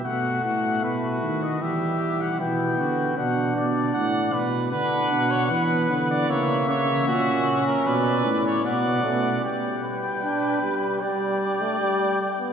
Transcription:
X:1
M:4/4
L:1/16
Q:1/4=76
K:Bphr
V:1 name="Trumpet"
f2 f2 B3 ^d e3 f g4 | f2 d4- d z f8 | e8 d4 f4 | [K:G] g8 g8 |]
V:2 name="Trumpet"
F4 F4 G4 E2 F2 | F3 z f2 B2 B3 ^c B3 d | ^c2 c2 F3 ^A B3 c d4 | [K:G] d2 B6 d8 |]
V:3 name="Trombone"
A,8 G,4 B,4 | D6- D z D4 B,4 | ^A,4 ^C8 B,2 =A,2 | [K:G] G,4 D2 G,2 G,3 A, G,3 B, |]
V:4 name="Tuba" clef=bass
B,,2 A,,2 B,,2 ^D,2 E,4 B,,2 =D,2 | B,,2 B,,2 A,,2 B,,2 D,2 B,,2 E,2 D,2 | ^C,2 C,2 ^A,,2 z2 B,,2 =A,,2 B,,2 B,,2 | [K:G] z16 |]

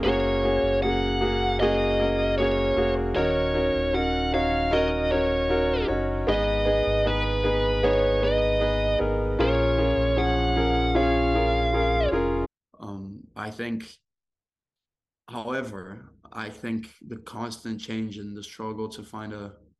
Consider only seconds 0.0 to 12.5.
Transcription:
X:1
M:4/4
L:1/16
Q:1/4=77
K:F#
V:1 name="Lead electric guitar"
c4 f4 d4 c3 z | c4 f2 e2 d2 c4 z2 | d4 B4 c2 d4 z2 | c4 f4 e6 z2 |]
V:2 name="Grand piano"
[A,CFG]2 [A,CFG]2 [A,CFG]2 [A,CFG]2 [A,CFG]2 [A,CFA]2 [A,CFG]2 [A,CFG]2 | [CDFA]2 [CDFA]2 [CDFA]2 [CDFc]2 [CDFA]2 [CDFA]2 [CDFA]2 [CDFc]2 | [B,DGB]2 [B,DGB]2 [B,DGB]2 [B,DGB]2 [B,DGB]2 [B,DGB]2 [B,DGB]2 [B,DGA]2 | [CEGA]2 [CEGA]2 [E,CGc]2 [E,CGA]2 [CEGc]2 [CEGA]2 [CEGA]2 [CEGA]2 |]
V:3 name="Grand piano" clef=bass
z16 | D,6 z8 z2 | G,,6 z8 z2 | A,,6 z8 z2 |]
V:4 name="Sub bass" clef=bass
F,,,3 F,,,8- F,,,3 E,,,2 | D,,,3 D,,,8- D,,,3 F,,,2 | G,,,3 G,,,8- G,,,3 G,,,2 | A,,,3 A,,,8- A,,,3 E,,,2 |]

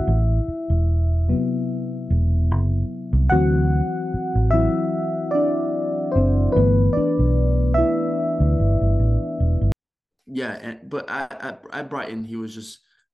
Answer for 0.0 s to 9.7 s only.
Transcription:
X:1
M:4/4
L:1/16
Q:"Swing 16ths" 1/4=74
K:Ador
V:1 name="FM electric piano"
[Ee]8- [Ee]2 z6 | [Ff]6 [Ee]4 [Dd]4 [Cc]2 | [B,B]2 [Dd]4 [Ee]8 z2 |]
V:2 name="FM electric piano" clef=bass
z6 [C,F,B,]8- [C,F,B,]2 | [E,F,C]2 z4 [E,F,C]2 z8 | [E,A,B,]16 |]
V:3 name="Fingered electric bass" clef=bass
A,,,2 z E,,,4 z3 E,,,2 F,,,2 z C,, | D,,3 z2 A,,,2 z6 z F,,,2 | G,,,2 z B,,,4 z2 D,, G,,, G,,, A,,, z E,,, G,,, |]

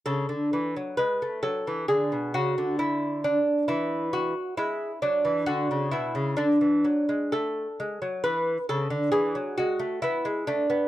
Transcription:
X:1
M:4/4
L:1/16
Q:1/4=67
K:A
V:1 name="Lute"
A4 B2 A2 G2 F2 E2 D2 | E2 F2 E2 D2 F2 E2 D4 | A4 B2 A2 G2 F2 E2 D2 |]
V:2 name="Lute" clef=bass
C, D, E, F, G, A, F, E, D, B,, C, D,4- D, | E,4 G,2 F, E, D, C, B,, C, D, E, F, G, | A,2 G, F, E,2 C, D, E, F, G, A, B, G, A, B, |]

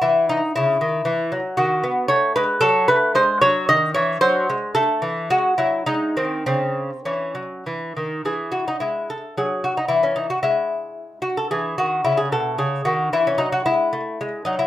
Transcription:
X:1
M:3/4
L:1/16
Q:1/4=112
K:C#m
V:1 name="Lute"
E2 D2 E6- E z | F4 c2 B2 A2 B2 | ^B2 c2 d2 c2 B4 | A4 F2 E2 D2 ^B,2 |
^B,4 C4 z4 | [K:E] G2 F D E2 A2 G2 F D | E C D F E6 F A | G2 F2 E G A2 G2 F2 |
E C D F E6 D E |]
V:2 name="Lute" clef=bass
E,4 C,2 D,2 E,2 F,2 | D,2 B,2 A,2 G,2 F,2 A,2 | G,2 F,2 D,2 E,2 F,2 G,2 | A,2 E,2 G,2 F,2 G,2 D,2 |
C,4 E,2 F,2 E,2 D,2 | [K:E] E,4 G,4 F,4 | E,4 G,8 | E,2 D,2 C,2 B,,2 C,2 D,2 |
E,2 F,2 G,2 A,2 G,2 F,2 |]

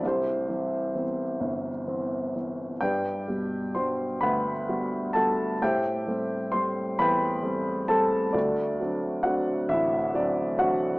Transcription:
X:1
M:6/8
L:1/8
Q:3/8=44
K:G
V:1 name="Grand piano"
[CEGc]2 z4 | [GBdg]2 [cc'] [Bfb]2 [Aa] | [Gceg]2 [cc'] [Bgb]2 [Aa] | [DFAd]2 [Ff] [Ee] d [Ff] |]
V:2 name="Grand piano"
C,, [E,G,C] [E,B,C] G,,, [E,B,C] [E,B,C] | G,, [B,,G,G] [G,DF] D,, [G,B,F] [G,B,F] | A,, [G,A,C] [G,A,C] E,, [G,A,C] [G,A,C] | D,, [F,CD] [F,CD] A,,, [F,CD] [F,CD] |]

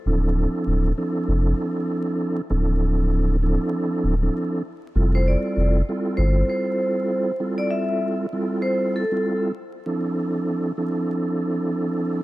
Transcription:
X:1
M:4/4
L:1/16
Q:"Swing 16ths" 1/4=98
K:Dm
V:1 name="Vibraphone"
z16 | z16 | z c d3 z3 c2 c6 | z d e3 z3 c2 A3 z3 |
z16 |]
V:2 name="Tonewheel organ"
[F,CDEA]6 [F,CDEA]8- [F,CDEA] z | [F,CDEA]6 [F,CDEA]4- [F,CDEA] [F,CDEA]3 z2 | [G,CEFA]6 [G,CEFA]8- [G,CEFA] z | [G,CEFA]6 [G,CEFA]4- [G,CEFA] [G,CEFA]3 z2 |
[F,CDEA]6 [F,CDEA]8- [F,CDEA] z |]
V:3 name="Sub bass" clef=bass
D,,,3 z D,,,2 z2 F,,,2 z6 | D,,,6- D,,, z3 D,,,2 z4 | F,,,3 z F,,,2 z2 G,,,2 z6 | z16 |
z16 |]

